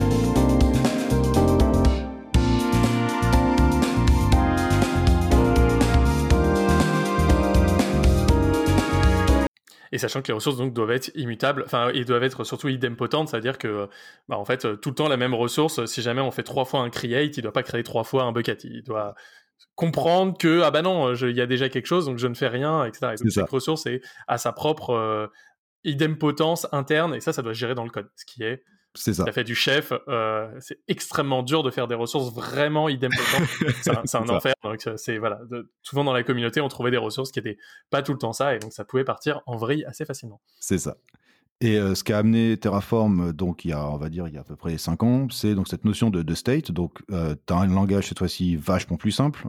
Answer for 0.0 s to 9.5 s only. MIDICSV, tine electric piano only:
0, 0, Header, 1, 2, 480
1, 0, Start_track
1, 0, Key_signature, -2, "major"
1, 0, Tempo, 495458
1, 346, Time_signature, 4, 2, 24, 8
1, 9174, End_track
2, 0, Start_track
2, 0, Title_t, "Tine electric piano"
2, 0, Program_c, 0, 4
2, 0, Control_c, 0, 64, 127
2, 0, Note_on_c, 0, 58, 91
2, 0, Note_on_c, 0, 60, 79
2, 0, Note_on_c, 0, 62, 75
2, 0, Note_on_c, 0, 65, 76
2, 0, Note_on_c, 0, 69, 80
2, 0, Note_on_c, 0, 70, 72
2, 0, Note_on_c, 0, 78, 64
2, 112, Note_off_c, 0, 69, 0
2, 112, Note_on_c, 0, 69, 59
2, 198, Note_off_c, 0, 58, 0
2, 200, Note_off_c, 0, 60, 0
2, 203, Note_off_c, 0, 62, 0
2, 203, Note_off_c, 0, 65, 0
2, 339, Note_on_c, 0, 58, 73
2, 344, Note_on_c, 0, 60, 77
2, 345, Note_on_c, 0, 62, 78
2, 352, Note_on_c, 0, 63, 70
2, 354, Note_on_c, 0, 67, 89
2, 359, Control_c, 0, 64, 0
2, 364, Note_off_c, 0, 70, 0
2, 364, Note_off_c, 0, 78, 0
2, 511, Control_c, 0, 64, 127
2, 565, Note_off_c, 0, 69, 0
2, 838, Note_on_c, 0, 75, 61
2, 1061, Note_off_c, 0, 75, 0
2, 1076, Note_on_c, 0, 70, 70
2, 1103, Note_off_c, 0, 58, 0
2, 1105, Note_off_c, 0, 60, 0
2, 1106, Note_off_c, 0, 62, 0
2, 1109, Note_off_c, 0, 63, 0
2, 1110, Note_off_c, 0, 67, 0
2, 1311, Note_on_c, 0, 57, 79
2, 1315, Note_on_c, 0, 60, 84
2, 1317, Control_c, 0, 64, 0
2, 1320, Note_on_c, 0, 63, 80
2, 1321, Note_on_c, 0, 62, 82
2, 1323, Note_on_c, 0, 67, 95
2, 1484, Control_c, 0, 64, 127
2, 1505, Note_off_c, 0, 57, 0
2, 1507, Note_off_c, 0, 60, 0
2, 1509, Note_off_c, 0, 63, 0
2, 1510, Note_off_c, 0, 62, 0
2, 1510, Note_off_c, 0, 67, 0
2, 1528, Note_off_c, 0, 70, 0
2, 1554, Note_on_c, 0, 57, 87
2, 1559, Note_on_c, 0, 60, 75
2, 1561, Note_on_c, 0, 62, 79
2, 1564, Note_on_c, 0, 63, 72
2, 1564, Note_on_c, 0, 67, 92
2, 1791, Note_off_c, 0, 57, 0
2, 1793, Note_off_c, 0, 60, 0
2, 1794, Note_off_c, 0, 62, 0
2, 1795, Note_off_c, 0, 63, 0
2, 1795, Note_off_c, 0, 67, 0
2, 1799, Control_c, 0, 64, 0
2, 2272, Note_on_c, 0, 58, 82
2, 2280, Note_on_c, 0, 60, 69
2, 2280, Note_on_c, 0, 62, 66
2, 2281, Note_on_c, 0, 65, 76
2, 2286, Note_on_c, 0, 81, 81
2, 2440, Control_c, 0, 64, 127
2, 3030, Note_off_c, 0, 58, 0
2, 3034, Note_off_c, 0, 60, 0
2, 3034, Note_off_c, 0, 62, 0
2, 3034, Note_off_c, 0, 65, 0
2, 3036, Note_off_c, 0, 81, 0
2, 3218, Note_on_c, 0, 58, 81
2, 3222, Note_on_c, 0, 60, 83
2, 3225, Note_on_c, 0, 62, 82
2, 3229, Note_on_c, 0, 65, 78
2, 3231, Note_on_c, 0, 81, 101
2, 3983, Note_off_c, 0, 58, 0
2, 3985, Note_off_c, 0, 60, 0
2, 3986, Note_off_c, 0, 62, 0
2, 3988, Note_off_c, 0, 65, 0
2, 3989, Note_off_c, 0, 81, 0
2, 4181, Note_on_c, 0, 56, 70
2, 4186, Note_on_c, 0, 60, 68
2, 4187, Note_on_c, 0, 63, 73
2, 4190, Note_on_c, 0, 65, 74
2, 4190, Note_on_c, 0, 79, 87
2, 4198, Control_c, 0, 64, 0
2, 4348, Control_c, 0, 64, 127
2, 4944, Note_off_c, 0, 56, 0
2, 4947, Note_off_c, 0, 60, 0
2, 4947, Note_off_c, 0, 63, 0
2, 4949, Note_off_c, 0, 65, 0
2, 4949, Note_off_c, 0, 79, 0
2, 5135, Note_on_c, 0, 56, 88
2, 5139, Note_on_c, 0, 60, 68
2, 5141, Note_on_c, 0, 62, 86
2, 5146, Note_on_c, 0, 65, 79
2, 5151, Note_on_c, 0, 68, 78
2, 5163, Control_c, 0, 64, 0
2, 5210, Note_on_c, 0, 70, 96
2, 5212, Note_off_c, 0, 68, 0
2, 5320, Control_c, 0, 64, 127
2, 5901, Note_off_c, 0, 56, 0
2, 5903, Note_off_c, 0, 60, 0
2, 5904, Note_off_c, 0, 62, 0
2, 5907, Note_off_c, 0, 65, 0
2, 5939, Note_off_c, 0, 70, 0
2, 6103, Note_on_c, 0, 54, 62
2, 6107, Note_on_c, 0, 62, 72
2, 6109, Note_on_c, 0, 63, 67
2, 6114, Note_on_c, 0, 70, 89
2, 6115, Note_on_c, 0, 65, 73
2, 6122, Control_c, 0, 64, 0
2, 6160, Note_on_c, 0, 55, 87
2, 6168, Note_off_c, 0, 54, 0
2, 6307, Control_c, 0, 64, 127
2, 6867, Note_off_c, 0, 62, 0
2, 6868, Note_off_c, 0, 63, 0
2, 6871, Note_off_c, 0, 65, 0
2, 6871, Note_off_c, 0, 70, 0
2, 6894, Note_off_c, 0, 55, 0
2, 7056, Note_on_c, 0, 55, 81
2, 7058, Note_on_c, 0, 62, 80
2, 7063, Note_on_c, 0, 63, 83
2, 7069, Note_on_c, 0, 65, 76
2, 7070, Note_on_c, 0, 72, 86
2, 7822, Note_off_c, 0, 55, 0
2, 7823, Note_off_c, 0, 62, 0
2, 7825, Note_off_c, 0, 63, 0
2, 7828, Note_off_c, 0, 65, 0
2, 7829, Note_off_c, 0, 72, 0
2, 8020, Note_on_c, 0, 56, 78
2, 8027, Note_on_c, 0, 61, 69
2, 8029, Note_on_c, 0, 64, 76
2, 8031, Note_on_c, 0, 63, 71
2, 8037, Note_on_c, 0, 70, 91
2, 8039, Control_c, 0, 64, 0
2, 8186, Control_c, 0, 64, 127
2, 8784, Note_off_c, 0, 56, 0
2, 8787, Note_off_c, 0, 61, 0
2, 8788, Note_off_c, 0, 64, 0
2, 8789, Note_off_c, 0, 63, 0
2, 8792, Note_off_c, 0, 70, 0
2, 8992, Note_on_c, 0, 56, 88
2, 8995, Note_on_c, 0, 61, 71
2, 8998, Note_on_c, 0, 63, 70
2, 8999, Note_on_c, 0, 64, 73
2, 9004, Note_on_c, 0, 71, 74
2, 9058, Note_off_c, 0, 71, 0
2, 9064, Note_on_c, 0, 73, 82
2, 9174, Note_off_c, 0, 56, 0
2, 9174, Note_off_c, 0, 61, 0
2, 9174, Note_off_c, 0, 63, 0
2, 9174, Note_off_c, 0, 64, 0
2, 9174, Note_off_c, 0, 73, 0
2, 9174, End_track
0, 0, End_of_file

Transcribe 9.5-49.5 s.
Et sachant que les ressources donc doivent être immutables, enfin ils doivent être surtout idempotentes, c'est-à-dire que bah, en fait tout le temps la même ressource. Si jamais on fait trois fois un create, il doit pas créer trois fois un bucket. Il doit comprendre que ah bah non, il y a déjà quelque chose donc je ne fais rien, etc. Et donc chaque ressource est à sa propre euh, idempotence interne et ça ça doit se gérer dans le code, ce qui est c'est ça. Ça fait du chef. Euh, c'est extrêmement dur de faire des ressources vraiment idempotentes. c'est un, c'est un enfer. Donc c'est voilà. De, souvent dans la communauté, on trouvait des ressources qui étaient pas tout le temps ça, et donc ça pouvait partir en vrille assez facilement. C'est ça. Et euh, ce qu'a amené Terraform, donc il y a, on va dire, il y a à peu près cinq ans, c'est donc cette notion de, de state. Donc, euh, tu as un langage cette fois-ci vachement plus simple.